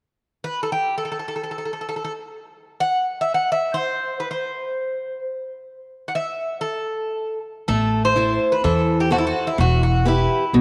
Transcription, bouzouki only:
0.44 0.62 B4 medium
0.63 0.72 A4 medium
0.72 0.97 G4 medium
0.98 1.04 A4 medium
1.05 1.10 A4 soft
1.12 1.18 A4 soft
1.19 1.27 A4 soft
1.28 1.35 A4 medium
1.36 1.42 A4 soft
1.43 1.50 A4 soft
1.51 1.57 A4 soft
1.58 1.64 A4 soft
1.65 1.72 A4 soft
1.73 1.80 A4 soft
1.81 1.87 A4 soft
1.89 1.95 A4 medium
1.96 2.03 A4 soft
2.05 2.12 A4 medium
2.80 3.18 F#5 medium
3.21 3.34 E5 medium
3.34 3.51 F#5 medium
3.52 3.75 E5 medium
3.74 4.20 C5 medium
4.20 4.30 B4 medium
4.31 5.19 C5 medium
6.08 6.15 F#5 medium
6.15 6.61 E5 medium
6.61 7.38 A4 medium
7.68 8.02 A4 medium
8.05 8.49 C5 medium
8.52 8.63 B4 medium
8.64 9.00 A4 medium
9.00 9.11 G4 medium
9.12 9.18 F#4 medium
9.18 9.25 E4 medium
9.27 9.46 F#4 medium
9.47 9.58 E4 medium
9.61 9.82 F#4 medium
9.83 10.05 F#4 medium
10.08 10.61 E4 medium

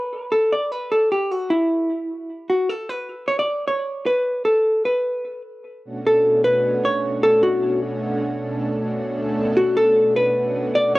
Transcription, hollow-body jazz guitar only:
0.00 0.34 B4 medium
0.32 0.52 A4 medium
0.52 0.72 D5 medium
0.72 0.92 B4 medium
0.92 1.11 A4 medium
1.12 1.31 G4 medium
1.31 1.52 F#4 medium
1.50 2.52 E4 medium
2.50 2.69 F#4 medium
2.69 2.89 A4 medium
2.89 3.30 B4 medium
3.28 3.39 C#5 medium
3.39 3.67 D5 medium
3.68 4.09 C#5 medium
4.06 4.45 B4 medium
4.45 4.83 A4 medium
4.85 5.41 B4 medium
6.06 6.44 A4 medium
6.44 6.85 B4 medium
6.85 7.25 C#5 medium
7.23 7.42 A4 medium
7.43 7.79 F#4 medium
9.57 9.76 F#4 medium
9.77 10.16 A4 medium
10.16 10.78 B4 medium
10.75 10.94 D5 medium

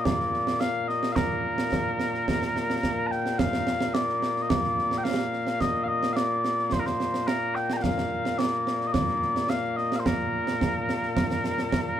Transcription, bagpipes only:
0.00 11.99 A#2 medium
0.00 11.99 A#3 medium
0.04 0.60 D5 medium
0.60 0.88 F5 loud
0.88 1.12 D#5 medium
1.12 3.07 A#4 medium
1.12 1.16 F5 medium
3.07 3.11 A#5 medium
3.11 3.39 G5 medium
3.39 3.94 F5 loud
3.94 4.42 D5 medium
4.42 4.49 D#5 medium
4.49 4.98 D5 loud
4.98 5.04 G5 medium
5.04 5.60 F5 medium
5.60 5.84 D#5 medium
5.84 5.88 F5 medium
5.88 6.13 D#5 medium
6.13 6.73 D5 loud
6.13 6.16 F5 loud
6.73 6.80 C5 medium
6.80 6.86 A#4 medium
6.86 7.27 C5 medium
7.27 7.55 A#4 medium
7.55 7.73 G5 medium
7.73 7.82 G5 medium
7.73 7.77 A#5 medium
7.82 8.38 F5 medium
8.38 8.87 D5 medium
8.87 8.92 D#5 medium
8.92 9.50 D5 medium
9.50 9.76 F5 medium
9.76 9.96 D#5 medium
9.96 10.06 C5 medium
9.96 9.99 F5 medium
10.06 11.99 A#4 medium

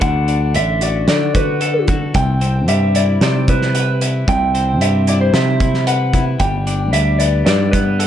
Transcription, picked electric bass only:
0.01 0.57 D2 medium
0.55 1.05 A1 medium
1.08 2.11 D3 medium
2.15 2.68 C2 medium
2.68 3.17 G2 medium
3.21 4.24 C3 medium
4.28 4.80 C2 medium
4.80 5.30 G2 medium
5.33 6.36 C3 medium
6.40 6.93 G1 medium
6.93 7.43 D2 medium
7.46 8.06 G2 medium

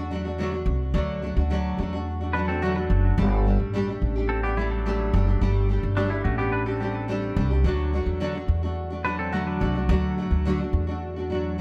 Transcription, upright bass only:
0.00 0.62 E2 medium
0.66 0.92 C2 medium
0.94 1.33 D2 medium
1.37 1.75 D2 medium
1.78 2.86 E2 medium
2.90 3.16 F#1 medium
3.18 3.56 G1 loud
3.60 3.98 A1 medium
4.02 5.09 A1 medium
5.13 5.39 F#1 loud
5.41 5.80 G1 medium
5.83 6.22 G1 medium
6.25 7.33 A1 medium
7.36 7.62 C2 loud
7.64 8.03 D2 medium
8.06 8.45 E2 medium
8.48 9.57 E2 medium
9.61 9.87 C2 medium
9.89 10.28 D2 loud
10.31 10.69 D2 medium
10.73 11.60 E2 medium

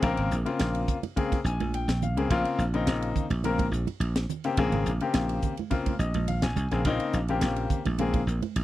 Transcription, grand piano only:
0.02 0.33 C#3 loud
0.02 0.33 A#3 medium
0.02 0.33 C4 medium
0.02 0.33 A#4 loud
0.45 0.96 C#3 medium
0.45 0.96 A#3 medium
0.45 0.96 C4 medium
0.45 0.96 F4 medium
1.16 1.37 C#3 medium
1.16 1.37 A#3 medium
1.16 1.37 C4 medium
1.16 1.38 G#4 medium
1.46 1.53 C4 soft
1.46 1.53 D#4 soft
1.46 1.72 G#5 medium
1.75 2.01 G5 medium
2.03 2.29 F5 medium
2.17 2.27 C#3 medium
2.17 2.27 A#3 medium
2.17 2.27 C4 medium
2.17 2.27 G#4 medium
2.30 2.61 C#3 loud
2.30 2.61 A#3 loud
2.30 2.61 C4 medium
2.30 2.61 F4 loud
2.73 3.23 C#3 medium
2.73 3.24 A#3 medium
2.73 3.24 C4 medium
2.73 3.24 D#4 medium
3.44 3.65 C#3 medium
3.44 3.65 A#3 medium
3.44 3.65 C4 medium
3.44 3.65 A#4 medium
3.73 3.80 C4 soft
3.73 3.81 G#4 soft
4.45 4.54 C#3 medium
4.45 4.54 A#3 medium
4.45 4.54 C4 medium
4.45 4.55 G4 medium
4.58 4.88 C#3 loud
4.58 4.88 A#3 medium
4.58 4.88 C4 medium
4.58 4.89 G#4 loud
5.01 5.51 C#3 medium
5.01 5.51 A#3 medium
5.01 5.51 C4 medium
5.01 5.51 G4 medium
5.70 5.92 C#3 medium
5.70 5.92 A#3 medium
5.70 5.92 C4 medium
5.70 5.92 F4 medium
5.99 6.07 C4 soft
5.99 6.07 G4 soft
5.99 6.26 D#5 medium
6.28 6.42 F5 medium
6.44 6.83 G#5 medium
6.71 6.81 C#3 medium
6.71 6.81 A#3 medium
6.71 6.81 C4 medium
6.71 6.82 G#4 medium
6.85 7.16 C#3 medium
6.85 7.16 A#3 medium
6.85 7.16 C4 medium
6.85 7.16 D#4 loud
7.29 7.79 C#3 medium
7.29 7.79 A#3 medium
7.29 7.79 C4 medium
7.29 7.79 G4 medium
7.99 8.20 C#3 medium
7.99 8.20 A#3 medium
7.99 8.20 C4 medium
7.99 8.20 G#4 medium
8.27 8.35 C4 soft
8.27 8.35 A#4 soft

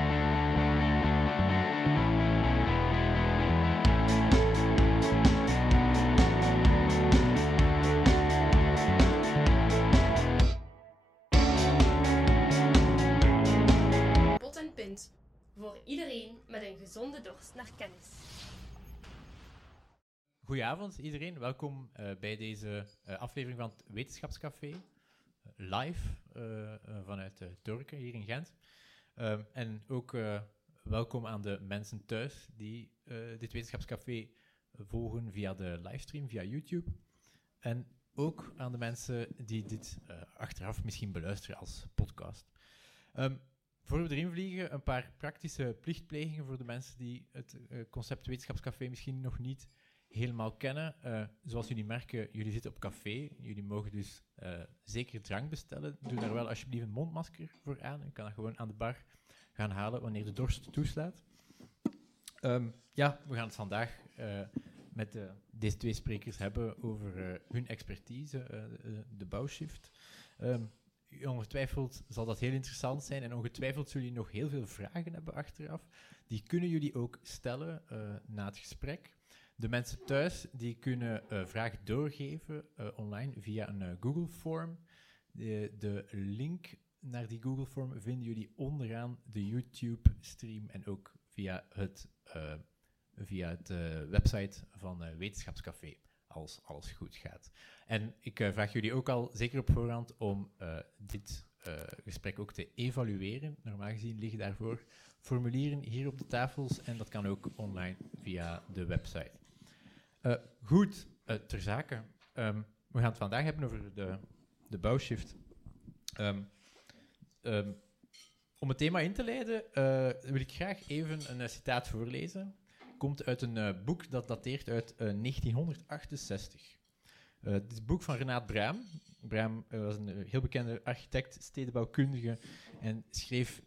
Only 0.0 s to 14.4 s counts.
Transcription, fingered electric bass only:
0.00 0.52 D2 medium
0.56 0.99 D2 medium
1.04 1.25 D2 medium
1.39 1.60 F#2 medium
1.86 1.96 D3 medium
1.97 2.40 A1 medium
2.44 2.65 B1 medium
2.67 3.45 E1 medium
3.49 3.71 E2 medium
3.85 4.28 A1 medium
4.32 4.75 A1 medium
4.78 5.00 A1 medium
5.12 5.34 A1 medium
5.48 6.15 B1 medium
6.18 6.61 A1 medium
6.65 7.20 D2 medium
7.23 7.34 B2 medium
7.35 8.02 D2 medium
8.06 8.49 D2 medium
8.53 8.74 D2 medium
8.88 9.10 F#2 loud
9.36 9.46 D3 medium
9.47 9.90 A1 medium
9.93 10.15 F#1 medium
10.15 10.38 E1 loud
11.34 12.24 D2 loud
12.28 12.39 A1 loud
12.50 12.72 D3 medium
12.75 12.85 D2 medium
12.87 13.19 A1 medium
13.21 14.11 A1 loud
14.15 14.26 E2 medium

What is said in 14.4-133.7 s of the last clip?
pot en pint. Voor iedereen met een gezonde dorst naar kennis. Goedenavond iedereen, welkom eh, bij deze eh, aflevering van het Wetenschapscafé. eh, live vanuit uh, Turken hier in Gent. Ehm, en ook eh, welkom aan de mensen thuis die eh, dit Wetenschapscafé volgen via de livestream, via YouTube. En ook aan de mensen die dit eh, achteraf misschien beluisteren als podcast. Ehm, voor we erin vliegen, een paar praktische plichtplegingen voor de mensen die het eh, concept Wetenschapscafé misschien nog niet helemaal kennen. Zoals jullie merken, jullie zitten op café. Jullie mogen dus zeker drank bestellen. Doe daar wel alsjeblieft een mondmasker voor aan. Je kan dat gewoon aan de bar gaan halen wanneer de dorst toeslaat. Ehm, ja, we gaan het vandaag eh, met eh, deze twee sprekers hebben over eh, hun expertise, de, bouwshift. Ehm, ongetwijfeld zal dat heel interessant zijn en ongetwijfeld zullen jullie nog heel veel vragen hebben achteraf. Die kunnen jullie ook stellen na het gesprek. De mensen thuis die kunnen eh, vragen doorgeven online via een Google Form. De, de link naar die Google Form vinden jullie onderaan de YouTube-stream en ook via het, eh, via het eh, website van eh, Wetenschapscafé, als alles goed gaat. En ik vraag jullie ook al zeker op voorhand om dit gesprek ook te evalueren. Normaal gezien liggen daarvoor formulieren hier op de tafels en dat kan ook online via de website. Goed, ter zake. Ehm, we gaan het vandaag hebben over de, de bouwshift. Ehm, ehm, om het thema in te leiden, eh, wil ik graag even een eh, citaat voorlezen. Komt uit een eh, boek dat dateert uit eh, 1968. Eh, dit is het boek van Renaat Braam. Braam was een heel bekende architect, stedenbouwkundige en schreef